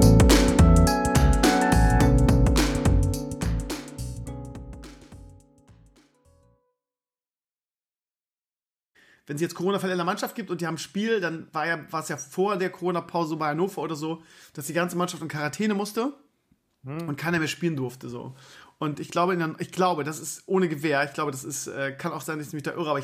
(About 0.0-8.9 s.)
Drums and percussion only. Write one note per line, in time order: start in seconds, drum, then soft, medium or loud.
0.02 closed hi-hat medium
0.02 tambourine medium
0.20 kick medium
0.20 closed hi-hat medium
0.30 snare loud
0.30 clap medium
0.30 closed hi-hat medium
0.30 tambourine loud
0.48 closed hi-hat soft
0.59 kick medium
0.59 closed hi-hat medium
0.76 closed hi-hat medium
0.87 closed hi-hat medium
0.87 tambourine medium
1.05 closed hi-hat soft
1.15 kick medium
1.15 clap medium
1.15 closed hi-hat medium
1.15 tambourine medium
1.33 closed hi-hat medium
1.44 snare loud
1.44 clap medium
1.44 closed hi-hat medium
1.44 tambourine medium
1.61 closed hi-hat medium
1.72 kick loud
1.72 open hi-hat medium
1.72 tambourine medium
1.90 closed hi-hat medium
2.00 kick loud
2.00 closed hi-hat medium
2.00 tambourine medium
2.18 closed hi-hat medium
2.29 kick loud
2.29 closed hi-hat medium
2.29 tambourine medium
2.46 kick medium
2.46 closed hi-hat medium
2.57 snare loud
2.57 clap medium
2.57 closed hi-hat medium
2.57 tambourine medium
2.75 closed hi-hat soft
2.85 kick loud
2.85 closed hi-hat medium
3.03 closed hi-hat medium
3.14 closed hi-hat medium
3.14 tambourine medium
3.31 closed hi-hat soft
3.42 kick medium
3.42 clap medium
3.42 closed hi-hat medium
3.42 tambourine medium
3.60 closed hi-hat medium
3.70 snare loud
3.70 clap medium
3.70 closed hi-hat medium
3.70 tambourine medium
3.88 closed hi-hat medium
3.98 open hi-hat medium
3.98 tambourine medium
4.17 closed hi-hat medium
4.27 closed hi-hat medium
4.45 closed hi-hat medium
4.55 kick loud
4.55 closed hi-hat medium
4.73 kick medium
4.73 closed hi-hat soft
4.83 snare loud
4.83 clap medium
4.83 closed hi-hat medium
5.01 snare medium
5.01 closed hi-hat soft
5.12 kick loud
5.12 open hi-hat medium
5.29 closed hi-hat medium
5.40 closed hi-hat medium
5.58 closed hi-hat soft
5.68 kick medium
5.68 clap medium
5.68 closed hi-hat medium
5.86 closed hi-hat medium
5.97 snare loud
5.97 clap medium
5.97 closed hi-hat medium
6.15 closed hi-hat medium
6.25 open hi-hat medium
6.43 closed hi-hat medium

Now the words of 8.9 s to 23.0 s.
wenn es jetzt Corona-Fälle in der Mannschaft gibt und die haben Spiel, dann war ja, war es ja vor der Corona-Pause bei Hannover oder so, dass die ganze Mannschaft in Quarantäne musste hm. und keiner mehr spielen durfte, so. Und ich glaube, ich glaube, das ist ohne Gewehr. Ich glaube, das ist, äh, kann auch sein, dass ich mich da irre, aber ich